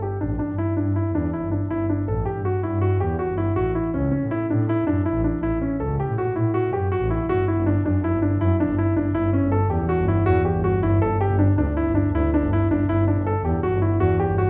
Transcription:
0.02 grand piano G4
0.21 double bass A1, grand piano D4
0.39 grand piano D4
0.50 double bass G2
0.58 grand piano E4
0.77 double bass G2, grand piano D4
0.96 grand piano E4
1.15 double bass E2, grand piano D4
1.33 grand piano E4
1.43 double bass G1
1.51 grand piano D4
1.70 double bass G1, grand piano E4
1.90 grand piano D4
2.08 double bass A1, grand piano A4
2.25 grand piano G4
2.37 double bass G2
2.45 grand piano F#4
2.63 double bass G2, grand piano E4
2.81 grand piano F#4
3.00 double bass E2, grand piano G4
3.19 grand piano F#4
3.30 double bass G1
3.38 grand piano E4
3.56 double bass A1, grand piano F#4
3.75 grand piano E4
3.94 double bass C#2, grand piano C#4
4.11 grand piano C#4
4.23 double bass A2
4.31 grand piano E4
4.50 double bass A2, grand piano D4
4.69 grand piano E4
4.87 double bass F#2, grand piano D4
5.06 grand piano E4
5.14 double bass A1
5.24 grand piano D4
5.43 double bass A1, grand piano E4
5.61 grand piano C#4
5.80 double bass C#2, grand piano A4
6.00 grand piano G4
6.09 double bass A2
6.18 grand piano F#4
6.36 double bass A2, grand piano E4
6.54 grand piano F#4
6.73 double bass F#2, grand piano G4
6.92 grand piano F#4
7.01 double bass A1
7.10 grand piano E4
7.29 double bass G1, grand piano F#4
7.48 grand piano E4
7.57 double bass G1
7.66 grand piano D4
7.85 double bass F#2, grand piano D4
8.04 grand piano E4
8.13 double bass G1
8.22 grand piano D4
8.41 double bass F#2, grand piano E4
8.60 grand piano D4
8.68 double bass G1
8.78 grand piano E4
8.96 double bass G1, grand piano D4
9.14 double bass G1, grand piano E4
9.33 grand piano C#4
9.43 double bass G1
9.52 grand piano A4
9.70 double bass E2, grand piano G4
9.89 grand piano F#4
10.00 double bass G1
10.08 grand piano E4
10.26 double bass E2, grand piano F#4
10.45 grand piano G4
10.56 double bass G1
10.64 grand piano F#4
10.83 double bass G1, grand piano E4
11.02 double bass G1, grand piano A4
11.21 grand piano G4
11.31 double bass G1
11.39 grand piano D4
11.58 double bass D2, grand piano D4
11.77 grand piano E4
11.87 double bass G1
11.95 grand piano D4
12.14 double bass D2, grand piano E4
12.34 grand piano D4
12.43 double bass G1
12.53 grand piano E4
12.70 double bass G1, grand piano D4
12.88 double bass G1, grand piano E4
13.08 grand piano D4
13.17 double bass G1
13.27 grand piano A4
13.44 double bass E2, grand piano G4
13.63 grand piano F#4
13.72 double bass G1
13.82 grand piano E4
14.00 double bass E2, grand piano F#4
14.20 grand piano G4
14.29 double bass G1
14.38 grand piano F#4

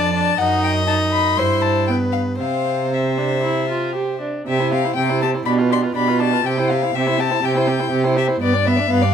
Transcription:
Already playing: cello F2, viola D4, violin D5 A5
0.14 viola D4, violin A5
0.38 cello F#2, viola D#4, violin D#5 F#5
0.63 violin G5
0.87 viola D#4, violin A5
1.12 violin B5
1.37 cello G2, viola E4, violin C5 C6
1.62 violin A5
1.88 viola B3, violin B4 G5
2.12 violin F5
2.39 cello C3, viola C4, violin C5 F5
2.92 viola C4, violin E5
3.18 viola D4
3.43 viola E4
3.69 viola F4
3.95 viola G4
4.21 viola D4
4.47 cello C3, viola C4, violin G4 E5
4.59 viola E4, violin C5
4.72 viola C4, violin G4 F5
4.84 viola E4, violin C5
4.96 cello C3, viola C4, violin G4 G5
5.09 viola E4, violin C5
5.21 viola C4, violin G4 A5
5.34 viola E4, violin C5
5.45 cello B2, viola D4, violin G4 B5
5.58 viola F4, violin B4
5.70 viola D4, violin G4 C6
5.83 viola F4, violin B4
5.95 cello B2, viola D4, violin G4 B5
6.08 viola F4, violin B4
6.20 viola D4, violin G4 A5
6.32 viola F4, violin B4
6.44 cello C3, viola C4, violin G4 G5
6.57 viola E4, violin C5
6.70 viola C4, violin G4 F5
6.82 viola E4, violin C5
6.94 cello C3, viola C4, violin G4 E5
7.07 viola E4, violin C5
7.18 viola C4, violin G4 A5
7.31 viola E4, violin C5
7.43 cello C3, viola C4, violin G4 G5
7.55 viola E4, violin C5
7.67 viola C4, violin G4
7.79 viola E4, violin C5
7.91 cello C3, viola C4, violin G4
8.04 viola E4, violin C5
8.16 viola C4, violin G4 E5
8.27 viola E4, violin C5
8.41 cello G2, viola B3, violin B4 D5
8.54 viola D4, violin D5
8.65 viola B3, violin B4 E5
8.76 viola D4, violin D5
8.89 cello G2, viola B3, violin B4 F5
9.02 viola D4, violin D5

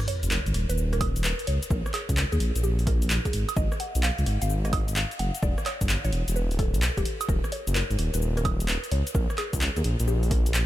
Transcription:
Already playing: sub drop
0.08 synth pluck C#5, open hi-hat
0.23 detuned saw bass F#1, closed hi-hat, shaker
0.31 synth pluck A#4, clap, shaker
0.46 detuned saw bass G#1, closed hi-hat, shaker
0.54 detuned saw bass D#1, cross-stick, open hi-hat
0.69 detuned saw bass D#1, synth pluck B4, closed hi-hat, shaker
0.78 shaker
0.93 synth pluck A#4, cross-stick, closed hi-hat, shaker
1.01 kick, open hi-hat, high woodblock
1.16 closed hi-hat, shaker
1.24 synth pluck B4, clap, shaker
1.39 closed hi-hat, shaker
1.47 detuned saw bass C#2, synth pluck C#5, open hi-hat
1.63 closed hi-hat, shaker
1.71 detuned saw bass A#1, synth pluck A#4, kick, shaker
1.86 cross-stick, shaker
1.94 synth pluck G#4, clap, open hi-hat, high woodblock
2.09 detuned saw bass C#2, kick, closed hi-hat, shaker
2.17 clap, shaker
2.32 detuned saw bass D#2, synth pluck G#4, closed hi-hat, shaker
2.40 detuned saw bass A#1, open hi-hat
2.56 detuned saw bass A#1, closed hi-hat, shaker
2.64 synth pluck G4, shaker
2.79 open hi-hat, shaker
2.87 synth pluck A#4, kick, cross-stick, open hi-hat
3.02 closed hi-hat, shaker
3.10 clap, shaker
3.25 synth pluck G#4, kick, closed hi-hat, shaker
3.33 detuned saw bass G#1, open hi-hat
3.49 closed hi-hat, high woodblock, shaker
3.57 detuned saw bass G#1, synth pluck D#5, kick, shaker
3.72 cross-stick, shaker
3.80 synth pluck F#5, open hi-hat
3.95 detuned saw bass B1, closed hi-hat, shaker
4.03 synth pluck F5, clap, shaker
4.18 detuned saw bass C#2, closed hi-hat, shaker
4.26 detuned saw bass G#1, cross-stick, open hi-hat
4.42 detuned saw bass G#1, synth pluck F5, closed hi-hat, shaker
4.50 shaker
4.65 synth pluck D#5, cross-stick, closed hi-hat, shaker
4.73 kick, open hi-hat, high woodblock
4.88 closed hi-hat, shaker
4.96 synth pluck F5, clap, shaker
5.11 closed hi-hat, shaker
5.19 detuned saw bass F#1, synth pluck F#5, open hi-hat
5.35 closed hi-hat, shaker
5.43 detuned saw bass E1, synth pluck D5, kick, shaker
5.58 cross-stick, shaker
5.66 synth pluck C#5, clap, open hi-hat, high woodblock
5.81 detuned saw bass G1, kick, closed hi-hat, shaker
5.89 clap, shaker
6.05 detuned saw bass A1, synth pluck C#5, closed hi-hat, shaker
6.12 detuned saw bass E1, open hi-hat
6.28 detuned saw bass E1, closed hi-hat, shaker
6.36 synth pluck B4, shaker
6.51 detuned saw bass D1, open hi-hat, shaker
6.59 synth pluck A4, kick, cross-stick, open hi-hat
6.74 detuned saw bass B1, closed hi-hat, shaker
6.82 clap, shaker
6.97 detuned saw bass D1, synth pluck G4, kick, closed hi-hat, shaker
7.05 open hi-hat
7.21 closed hi-hat, high woodblock, shaker
7.29 detuned saw bass D#1, synth pluck A#4, kick, shaker
7.44 cross-stick, shaker
7.52 synth pluck C#5, open hi-hat
7.67 detuned saw bass F#1, closed hi-hat, shaker
7.75 synth pluck A#4, clap, shaker
7.90 detuned saw bass G#1, closed hi-hat, shaker
7.98 detuned saw bass D#1, cross-stick, open hi-hat
8.14 detuned saw bass D#1, synth pluck B4, closed hi-hat, shaker
8.22 shaker
8.37 synth pluck A#4, cross-stick, closed hi-hat, shaker
8.45 kick, open hi-hat, high woodblock
8.60 closed hi-hat, shaker
8.68 synth pluck B4, clap, shaker
8.84 closed hi-hat, shaker
8.92 detuned saw bass C#2, synth pluck C#5, open hi-hat
9.07 closed hi-hat, shaker
9.15 detuned saw bass A#1, synth pluck A#4, kick, shaker
9.30 cross-stick, shaker
9.38 synth pluck G#4, clap, open hi-hat, high woodblock
9.53 detuned saw bass C#2, kick, closed hi-hat, shaker
9.61 clap, shaker
9.77 detuned saw bass D#2, synth pluck G#4, closed hi-hat, shaker
9.84 detuned saw bass A#1, open hi-hat
10.00 detuned saw bass A#1, closed hi-hat, shaker
10.08 synth pluck G4, shaker
10.23 open hi-hat, shaker
10.31 synth pluck A#4, kick, cross-stick, open hi-hat
10.46 closed hi-hat, shaker
10.54 clap, shaker

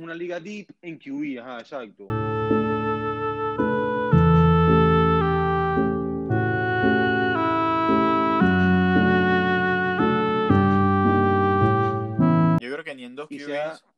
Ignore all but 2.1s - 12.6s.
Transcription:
Already playing: grand piano A2 A3 D4 A4, cor anglais A4
2.50 grand piano A3 D4 A4
3.58 grand piano A3 D4 A4, cor anglais B4
4.12 grand piano E2, cor anglais A4
4.67 grand piano A3 C#4 G4
5.21 cor anglais G4
5.76 grand piano A3 C#4 G4
6.30 grand piano A2, cor anglais F#4
6.83 grand piano A3 C#4 G4
7.36 cor anglais E4
7.89 grand piano A3 C#4 G4
8.41 grand piano F#2, cor anglais F#4
8.95 grand piano A3 D4 F#4
9.98 grand piano A3 D4 F#4, cor anglais A4
10.50 grand piano G2, cor anglais G4
11.05 grand piano G3 A#3 D#4
11.61 grand piano A2
12.19 grand piano E3 B3 C#4, cor anglais E4

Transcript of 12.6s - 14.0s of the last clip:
Yo creo que ni en dos sea-